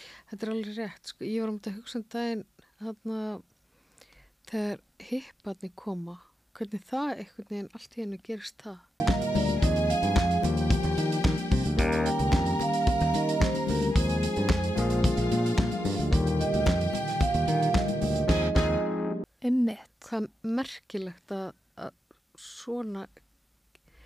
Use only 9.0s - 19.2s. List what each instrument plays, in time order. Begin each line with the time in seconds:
Already playing: tonewheel organ A#2 G3 A#3 F4 G4, tine electric piano D3 D#3 G3 A#3 G4, vibraphone F5
9.08 string section A#4 A#5, vibraphone D#5, kick, snare, clap, high conga
9.22 closed hi-hat, high conga
9.35 fingered electric bass D2, vibraphone D5, open hi-hat, high conga
9.49 closed hi-hat
9.61 fingered electric bass D#2, tine electric piano F3 G#3 C4 D#4 G#4, tonewheel organ F3 G#3 C4 D#4 G#4, string section G#4 G#5, vibraphone D#5, kick, closed hi-hat
9.76 closed hi-hat
9.90 vibraphone F5, closed hi-hat
10.03 fingered electric bass G2, closed hi-hat
10.16 fingered electric bass F2, kick, snare, clap, high conga
10.31 closed hi-hat
10.42 fingered electric bass D#2, tine electric piano F3 G3 A#3 D4 G4, tonewheel organ G3 A#3 D4 G4, string section G4 G5, closed hi-hat, muted conga
10.57 closed hi-hat
10.70 kick, closed hi-hat, muted conga, low conga
10.83 fingered electric bass D#2, closed hi-hat
10.98 fingered electric bass D#3, closed hi-hat, muted conga
11.12 closed hi-hat
11.24 fingered electric bass D#3, kick, snare, clap, high conga
11.38 closed hi-hat
11.51 fingered electric bass C3, kick, open hi-hat, high conga
11.65 fingered electric bass D2, closed hi-hat
11.77 fingered electric bass D#2, tine electric piano D#3 G3 A#3 C#4 G4, tonewheel organ D#3 C#4, string section A#4 A#5, kick, closed hi-hat
11.92 closed hi-hat
12.06 vibraphone G5, closed hi-hat, muted conga
12.19 fingered electric bass C#2, closed hi-hat
12.32 fingered electric bass F2, kick, snare, clap, high conga
12.46 closed hi-hat
12.60 vibraphone F5, closed hi-hat, muted conga, low conga
12.73 closed hi-hat
12.87 kick, closed hi-hat, muted conga, low conga
13.00 fingered electric bass D#2, closed hi-hat
13.14 fingered electric bass D#3, vibraphone D#5, closed hi-hat, muted conga
13.29 closed hi-hat
13.40 vibraphone C5, kick, snare, clap, high conga
13.54 closed hi-hat, high conga
13.67 fingered electric bass D2, vibraphone A#4, open hi-hat, high conga
13.82 closed hi-hat
13.95 fingered electric bass D#2, tine electric piano F3 G#3 C4 D#4 G#4, tonewheel organ F3 G#3 C4 D#4 G#4, string section G#4 G#5, vibraphone C5, kick, closed hi-hat
14.09 closed hi-hat
14.23 closed hi-hat, muted conga
14.36 fingered electric bass G2, closed hi-hat
14.49 fingered electric bass F2, kick, snare, clap, high conga
14.64 closed hi-hat
14.76 fingered electric bass A#1, tine electric piano F3 G#3 A#3 D4 G#4, tonewheel organ G#3 A#3 F4, string section F4 F5, closed hi-hat, muted conga
14.90 closed hi-hat
15.04 kick, closed hi-hat, muted conga, low conga
15.17 fingered electric bass A#1, closed hi-hat
15.31 fingered electric bass A#2, closed hi-hat, muted conga
15.46 closed hi-hat
15.58 fingered electric bass A#2, kick, snare, clap, high conga
15.71 closed hi-hat, high conga
15.85 fingered electric bass G2, open hi-hat, high conga
15.99 fingered electric bass D2, closed hi-hat
16.10 fingered electric bass D#2, tonewheel organ A#2 G3 A#3 G4, tine electric piano D3 D#3 G3 A#3 G4, string section G4 G5, kick, closed hi-hat
16.27 closed hi-hat
16.40 vibraphone D#5, closed hi-hat, muted conga
16.54 fingered electric bass D2, closed hi-hat
16.66 fingered electric bass F2, kick, snare, clap, high conga
16.81 closed hi-hat
16.93 vibraphone G5, closed hi-hat, muted conga, low conga
17.08 snare, closed hi-hat
17.21 vibraphone F5, kick, closed hi-hat, muted conga, low conga
17.34 fingered electric bass D#2, closed hi-hat
17.47 tine electric piano D3 D#3 G3 A#3 A#4, fingered electric bass D#3, closed hi-hat, muted conga
17.62 closed hi-hat
17.74 vibraphone D#5, kick, snare, clap, high conga
17.88 closed hi-hat, high conga
18.01 fingered electric bass D2, open hi-hat, high conga
18.16 closed hi-hat
18.27 fingered electric bass D#2, tine electric piano F3 G#3 C4 D#4 G#4, tonewheel organ F3 G#3 C4 D#4 G#4, string section G#4 G#5, vibraphone D#5, kick, snare, crash
18.55 fingered electric bass D#2, tine electric piano F3 G#3 C4 D#4 G#4, string section G#4 G#5, kick, snare
19.10 tonewheel organ G3 A#3 D4 G4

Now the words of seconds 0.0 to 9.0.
Þetta er alveg rétt, sko. Ég var um þetta að hugsa um daginn þarna þegar hipparnir koma, hvernig það einhvern veginn allt í hennu gerist það.